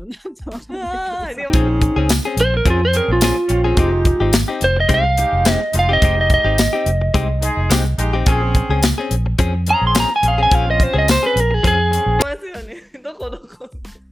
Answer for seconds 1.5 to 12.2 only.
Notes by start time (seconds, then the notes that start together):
Already playing: D#4
1.53 A#1 F3 C4 C#4 G#4, kick, closed hi-hat
1.69 muted clean electric guitar stroke
1.81 muted clean electric guitar stroke, kick, closed hi-hat
1.96 C#2 C4 C#4 G#4
2.09 snare, closed hi-hat, tambourine
2.25 C4 C#4 G#4
2.37 A#1, closed hi-hat
2.41 C5
2.54 A#4, muted clean electric guitar stroke
2.65 F2 F3 C4 C#4 G#4, kick, closed hi-hat
2.70 F4
2.82 C5, muted clean electric guitar stroke
2.93 C4 C#4 G#4, muted clean electric guitar stroke, closed hi-hat
2.97 A#4
3.08 A#1
3.12 F4
3.21 F3 C4 C#4 F4 G#4, snare, closed hi-hat, tambourine
3.37 muted clean electric guitar stroke
3.48 A#1 C4 C#4 F4, muted clean electric guitar stroke, closed hi-hat
3.64 C4 C#4 G#4
3.77 F1 G#3 C4 D#4 G4, kick, closed hi-hat
4.05 muted clean electric guitar stroke, kick, closed hi-hat
4.20 G#1 C4 D#4 G4
4.33 muted clean electric guitar stroke, snare, closed hi-hat, tambourine
4.48 C4 D#4 G4
4.61 F1 C5, closed hi-hat
4.76 D#5, muted clean electric guitar stroke
4.89 C2 G#3 C4 D#4 G4, kick, closed hi-hat
4.94 F5
5.05 muted clean electric guitar stroke
5.17 G#3 D#4 G4, muted clean electric guitar stroke, closed hi-hat
5.33 F1
5.45 G#3 C4 D#4 G4, snare, closed hi-hat, tambourine
5.52 D#5
5.61 muted clean electric guitar stroke
5.73 F1 G#3 D#4 F4, muted clean electric guitar stroke, closed hi-hat
5.79 F5
5.89 C4 D#4 G4
5.93 D#5
6.01 F1 G#3 C4 D#4 G4, kick, closed hi-hat
6.17 muted clean electric guitar stroke
6.21 D#5
6.30 muted clean electric guitar stroke, kick, closed hi-hat
6.34 D#5
6.44 G#1 C4 D#4 G4
6.58 muted clean electric guitar stroke, snare, closed hi-hat, tambourine
6.73 C4 D#4 G4
6.86 F1, closed hi-hat
7.01 muted clean electric guitar stroke
7.14 C2 G#3 C4 D#4 G4, kick, closed hi-hat
7.29 muted clean electric guitar stroke
7.41 G#3 D#4 G#4, muted clean electric guitar stroke, closed hi-hat
7.57 F1
7.70 C2 G#3 C4 D#4 G4, snare, closed hi-hat, tambourine
7.85 muted clean electric guitar stroke
7.98 A#1 G#3 D#4 G4, muted clean electric guitar stroke, closed hi-hat
8.13 C4 D#4 G4
8.26 A#1 F3 C4 C#4 G#4, kick, closed hi-hat
8.55 muted clean electric guitar stroke, kick, closed hi-hat
8.69 C#2 C4 C#4 G#4
8.83 muted clean electric guitar stroke, snare, closed hi-hat, tambourine
8.98 C4 C#4 G#4
9.11 A#1, closed hi-hat
9.26 muted clean electric guitar stroke
9.39 F2 F3 C4 C#4 G#4, kick, closed hi-hat
9.54 muted clean electric guitar stroke
9.66 C4 C#4 G#4 A#5, muted clean electric guitar stroke, closed hi-hat
9.82 A#1
9.87 C6
9.95 F3 C4 C#4 G#4, snare, closed hi-hat, tambourine
10.00 A#5
10.11 muted clean electric guitar stroke
10.16 G#5
10.23 A#1 C4 C#4 G#4, muted clean electric guitar stroke, closed hi-hat
10.28 F5
10.38 C4 C#4 G#4
10.43 G#5
10.51 A#1 F3 C4 C#4 F4 G#4 F5, kick, closed hi-hat
10.67 D#5, muted clean electric guitar stroke
10.80 C5, muted clean electric guitar stroke, kick, closed hi-hat
10.94 C#2 C4 C#4 G#4
10.98 D#5
11.08 C5, muted clean electric guitar stroke, snare, closed hi-hat, tambourine
11.23 C4 C#4 G#4 B4
11.36 A#1, closed hi-hat
11.40 A#4
11.51 G#4, muted clean electric guitar stroke
11.63 F2 F3 C4 C#4 G#4, kick, closed hi-hat
11.79 muted clean electric guitar stroke
11.91 C4 C#4 G#4, muted clean electric guitar stroke, closed hi-hat
12.06 A#1